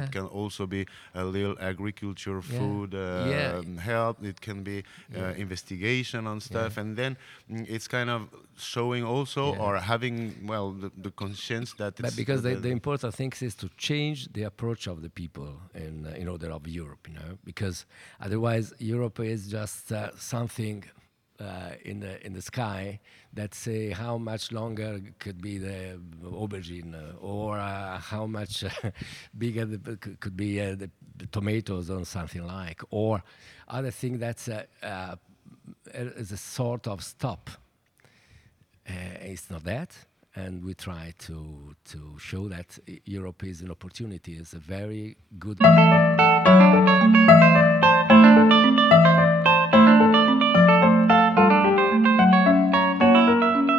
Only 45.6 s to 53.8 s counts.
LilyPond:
<<
  \new Staff \with { instrumentName = "Grand piano" } { \time 3/4 \key a \major \tempo 4 = 110 e''16 r16 d''16 r16 fis''16 r16 cis''16 r16 a'16 r8. | e''16 r16 d''16 r16 a''16 r16 c''16 r16 a'16 r8. | e''16 r16 d''16 r16 a''16 r16 c''16 r16 a'16 r8. | d''16 r16 c''16 r16 f''16 r16 a'16 r16 g'16 r8. |
fis''16 r16 e''16 r16 ais''16 r16 cis''16 r16 ais'16 r8. | }
  \new Staff \with { instrumentName = "Clean electric guitar" } { \time 3/4 \key a \major r16 a'16 r8 a'16 r16 e'16 d'16 r16 cis''16 r16 cis''16 | r16 c''16 r8 c''16 r16 e'16 d'16 r16 d''16 r16 d''16 | r16 c''16 r8 c''16 r16 e'16 d'16 r16 d''16 r16 d''16 | r16 a'16 r8 a'16 r16 f'16 d'16 r16 c''16 r16 c''16 |
r16 cis''16 r8 cis''16 r16 fis'16 e'16 r16 e''16 r16 e''16 | }
  \new Staff \with { instrumentName = "Marimba" } { \time 3/4 \key a \major e16 r4 r16 fis16 r8. a16 r16 | e16 r4 r16 a16 r8. c'16 r16 | e16 r4 r16 a16 r8. c'16 r16 | f16 r16 a16 r8. g16 r8. a16 r16 |
fis16 r16 cis'16 r8. ais16 r8. cis'16 r16 | }
>>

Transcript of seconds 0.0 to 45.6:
it can also be a little agriculture yeah. food uh, yeah. help. It can be uh, investigation on stuff. And then mm, it's kind of showing also or having well the, the conscience that but because the, the, important thing is to change the approach of the people in uh, in order of Europe you know? Because otherwise Europe is just uh, something uh, in the in the sky that say how much longer could be the aubergine uh, or uh, how much uh, bigger the, could be uh, the, the, tomatoes or something like or other thing that's uh, is a sort of stop. it's not that, and we try to to show that Europe is an opportunity, is a very good